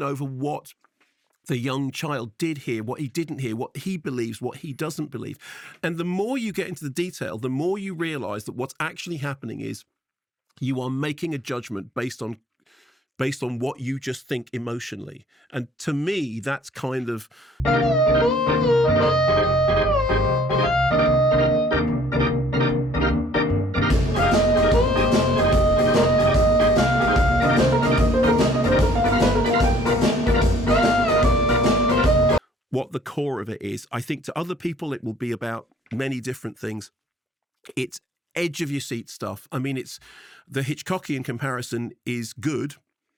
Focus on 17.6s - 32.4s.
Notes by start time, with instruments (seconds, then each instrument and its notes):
17.65 upright bass C2, clean electric guitar C3 D#3 A#3 D4, tonewheel organ A#4 D5, harmonica F5
17.73 tonewheel organ D#4 G4 A#4 D5
17.81 upright bass C2, harmonica D#5
18.06 upright bass C2, clean electric guitar C3 D#3 A#3 D4, tonewheel organ A#4 D5
18.14 tonewheel organ D#4 G4 A#4 C5
18.21 upright bass D#2, harmonica C5
18.46 upright bass D#2, clean electric guitar C3 D#3 A#3 D4, tonewheel organ D#4 G4 A#4 D5
18.62 upright bass C2
18.70 harmonica A#4
18.87 upright bass G2, clean electric guitar C3 D#3 A#3 D4, tonewheel organ A#4 D5, harmonica D#5
18.95 tonewheel organ D#4 G4 A#4 D5
19.01 upright bass F1, harmonica A#4 C5 D#5
19.28 upright bass F1, clean electric guitar F3 G#3 D#4 G4, tonewheel organ G#4 C5
19.36 tonewheel organ D#4 G4 G#4 C5
19.42 upright bass F1, harmonica D#5
19.68 upright bass F1, clean electric guitar F3 G#3 D#4 G4, tonewheel organ G#4 C5
19.76 tonewheel organ D#4 G4 G#4 C5
19.83 upright bass G#1, harmonica C5
20.09 upright bass G#1, clean electric guitar F3 G#3 D#4 G4, tonewheel organ D#4 G4 G#4 C5
20.24 upright bass C2
20.50 upright bass C2, clean electric guitar F3 G#3 D#4 G4, tonewheel organ G#4 C5, harmonica C5
20.58 tonewheel organ D#4 G4 G#4 C5
20.65 upright bass C2, harmonica F5
20.90 upright bass C2, clean electric guitar C3 D#3 A#3 D4, tonewheel organ A#4 D5, harmonica D#5
20.98 tonewheel organ D#4 G4 A#4 D5
21.06 upright bass C2
21.31 upright bass C2, clean electric guitar C3 D#3 A#3 D4, tonewheel organ A#4 C5
21.38 tonewheel organ D#4 G4 A#4 F5
21.46 upright bass D#2
21.71 upright bass D#2, clean electric guitar C3 D#3 A#3 D4, tonewheel organ D#4 G4 A#4 D5
21.87 upright bass C2
22.12 upright bass C2, clean electric guitar C3 D#3 A#3 D4, tonewheel organ A#4 D5
22.19 tonewheel organ D#4 G4 A#4 D5
22.28 upright bass C2
22.53 upright bass C2, clean electric guitar C3 D#3 A#3 D4, tonewheel organ A#4 F5
22.60 tonewheel organ D#4 G4 A#4 D5
22.69 upright bass C2
22.94 upright bass C2, clean electric guitar C3 D#3 A#3 D4, tonewheel organ A#4 D#5
23.00 tonewheel organ D#4 G4 A#4 F5
23.10 upright bass D#2
23.34 upright bass D#2, clean electric guitar C3 D#3 A#3 D4, tonewheel organ D#4 G4 A#4 D5
23.50 upright bass G2
23.74 upright bass G2, clean electric guitar C3 D#3 A#3 D4, tonewheel organ A#4 D5
23.82 tonewheel organ D#4 G4 A#4 F5
23.90 upright bass F1, kick, snare, closed hi-hat
24.14 upright bass F1, clean electric guitar F3 G#3 D#4 G4, tonewheel organ G#4 C5, closed hi-hat
24.19 tonewheel organ D#4 G4 G#4 D#5, harmonica F5
24.31 upright bass F1, harmonica D#5, snare, closed hi-hat
24.54 upright bass F1, clean electric guitar F3 G#3 D#4 G4, tonewheel organ G#4 C5, snare, closed hi-hat
24.62 tonewheel organ D#4 G4 G#4 A#4
24.72 upright bass G#1, harmonica C5, kick, closed hi-hat
24.95 upright bass G#1, clean electric guitar F3 G#3 D#4 G4, tonewheel organ D#4 G4 G#4 D#5, closed hi-hat
25.12 upright bass F1, snare, closed hi-hat
25.36 upright bass F1, clean electric guitar F3 G#3 D#4 G4, tonewheel organ G#4 C5, harmonica D#5, closed hi-hat
25.43 tonewheel organ D#4 G4 G#4 C5
25.52 upright bass F1, kick, closed hi-hat
25.76 upright bass F1, clean electric guitar D#4 G4, tonewheel organ G#4 C5, closed hi-hat
25.80 clean electric guitar F3 G#3
25.85 tonewheel organ D#4 G4 G#4 C5
25.94 upright bass F1, harmonica A#4 C5 D#5, snare, closed hi-hat
26.18 upright bass F1, clean electric guitar F3 G#3 D#4 G4, tonewheel organ G#4 D#5, closed hi-hat
26.25 tonewheel organ D#4 G4 G#4 D#5
26.30 harmonica D5
26.34 upright bass G#1, harmonica D#5, kick, closed hi-hat
26.59 upright bass G#1, clean electric guitar F3 G#3 D#4 G4, tonewheel organ D#4 G4 G#4 C5, closed hi-hat
26.76 upright bass C2, harmonica F5, snare, closed hi-hat
27.00 upright bass A#1, clean electric guitar F3 G#3 D#4 G4, tonewheel organ G#4 A#4, closed hi-hat
27.07 tonewheel organ D#4 G4 G#4 C5
27.16 upright bass C2, kick, closed hi-hat
27.40 upright bass C2, clean electric guitar C3 D#3 A#3 D4, tonewheel organ A#4 D5, closed hi-hat
27.45 upright piano D#5
27.49 tonewheel organ D#4 G4 A#4 D5
27.56 upright bass C2, upright piano C5, snare, closed hi-hat
27.72 upright piano A#4
27.82 upright bass C2, clean electric guitar C3 D#3 A#3 D4, tonewheel organ A#4 F5, upright piano D#5, snare, closed hi-hat
27.91 tonewheel organ D#4 G4 A#4 D5
27.97 upright bass D#2, upright piano D#5, kick, closed hi-hat
28.14 upright piano C5
28.23 upright bass D#2, clean electric guitar C3 D#3 A#3 D4, tonewheel organ D#4 G4 A#4 C5, closed hi-hat
28.28 upright piano A#4
28.38 upright bass C2, upright piano D#5, snare, closed hi-hat
28.55 upright piano D#5
28.64 upright bass F1, clean electric guitar C3 D#3 A#3 D4, tonewheel organ A#4 D5, closed hi-hat
28.68 tonewheel organ D#4, upright piano C5
28.72 tonewheel organ G4 A#4 D5
28.79 upright bass G1, upright piano A#4, kick, snare, closed hi-hat
28.95 upright piano F5
29.04 upright bass G1, clean electric guitar G3 B3 F4 A#4, tonewheel organ B4 D5, closed hi-hat
29.08 tonewheel organ F4 A#4, upright piano F5
29.12 tonewheel organ B4 F5
29.20 upright bass G1, upright piano B4, snare, closed hi-hat
29.35 upright piano A#4
29.44 upright bass G1, clean electric guitar G3 B3 F4 A#4, tonewheel organ B4 D5, closed hi-hat
29.50 tonewheel organ F4 A#4 B4 F5, upright piano F5
29.60 upright bass B1, upright piano G5, kick, snare, closed hi-hat
29.85 upright bass B1, clean electric guitar G3 B3 F4 A#4, tonewheel organ F4 A#4 B4 D5, closed hi-hat
30.01 upright bass D2, snare, closed hi-hat
30.26 upright bass D2, clean electric guitar G3 B3 F4 A#4, tonewheel organ B4 D5, kick, closed hi-hat
30.34 tonewheel organ F4 A#4 B4 D5
30.42 upright bass G1, kick, closed hi-hat
30.67 upright bass G1, clean electric guitar G3 B3 F4 A#4, tonewheel organ B4 F5, harmonica F5, snare, closed hi-hat
30.74 tonewheel organ F4 A#4 B4 F5
30.82 upright bass G1, snare, closed hi-hat
31.08 upright bass G1, clean electric guitar G3 B3 F4 A#4, tonewheel organ B4 D5, harmonica D#5, closed hi-hat
31.15 tonewheel organ F4 A#4 B4 D5
31.23 upright bass B1, harmonica D5, kick, snare, closed hi-hat
31.48 upright bass B1, clean electric guitar G3 B3 F4 A#4, tonewheel organ F4 A#4 B4 D5, closed hi-hat
31.63 upright bass G1, snare, closed hi-hat
31.89 upright bass G1, clean electric guitar G3 B3 F4 A#4, tonewheel organ B4 F5, harmonica C5, closed hi-hat
31.96 tonewheel organ F4 A#4 B4 D5
32.04 upright bass F1, harmonica D#5, kick, closed hi-hat
32.29 upright bass F1, clean electric guitar F3 G#3 D#4 G4, tonewheel organ G#4 C5, harmonica A#4 C5 D#5, closed hi-hat